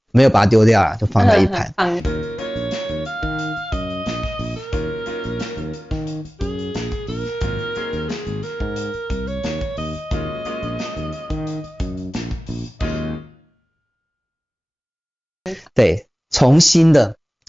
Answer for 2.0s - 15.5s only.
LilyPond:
<<
  \new Staff \with { instrumentName = "Alto saxophone" } { \time 4/4 \key ees \dorian \tempo 4 = 89 bes'8 des''4 f''4 ees''4~ ees''16 bes'16~ | bes'2 r8 aes'4 bes'8~ | bes'4 aes'8 bes'4~ bes'16 des''8. ees''8~ | ees''2. r4 |
ees''8 r2. r8 | }
  \new Staff \with { instrumentName = "Grand piano" } { \time 4/4 \key ees \dorian <ges bes des' ees' f'>8 <ges bes des' ees' f'>4. r2 | <ges bes des' ees' f'>8 <ges bes des' ees' f'>4. r2 | <ges bes c' ees' f'>8 <ges bes c' ees' aes'>4. r2 | <ges aes bes des' f'>8 <ges aes bes des' f'>4. r2 |
<ges aes bes des' f'>8 r2. r8 | }
  \new Staff \with { instrumentName = "Fretless electric bass" } { \clef bass \time 4/4 \key ees \dorian ees,16 r8 bes,,16 r16 ees,16 r16 ees8 r16 ges,8 bes,,16 r16 bes,,16 r16 | ees,16 r8 bes,,16 r16 ees,16 r16 ees8 r16 ges,8 bes,,16 r16 bes,,16 r16 | aes,,16 r8 ees,16 r16 aes,,16 r16 aes,8 r16 c,8 ees,16 r16 ees,16 r16 | ees,16 r8 bes,,16 r16 ees,16 r16 ees8 r16 ges,8 bes,,16 r16 bes,,16 r16 |
ees,8 r2. r8 | }
  \new DrumStaff \with { instrumentName = "Drums" } \drummode { \time 4/4 <hh bd>16 hh16 hh16 hh16 <hh sn>16 hh16 hh16 bd16 hh16 hh16 <hh bd>16 hh16 <hh sn>16 <hh bd sn>16 hho16 <hh sn>16 | <hh bd>8 hh16 hh16 <hh sn>16 hh16 hh16 <hh bd sn>16 hh16 hh16 <hh bd>16 hh16 <hh sn>16 <hh bd>16 hho16 <hh sn>16 | <hh bd>16 hh16 hh16 hh16 <hh sn>16 hh16 <hh sn>16 bd16 hh16 hh16 <hh bd>16 hh16 <hh sn>16 <hh bd>16 hho16 hh16 | <hh bd>8 hh16 hh16 <hh sn>16 hh16 hh16 <hh bd>16 hh16 hh16 <hh bd>16 hh16 <hh sn>16 <hh bd>16 hho16 hh16 |
<cymc bd>4 r4 r4 r4 | }
>>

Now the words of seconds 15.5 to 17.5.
对，重新的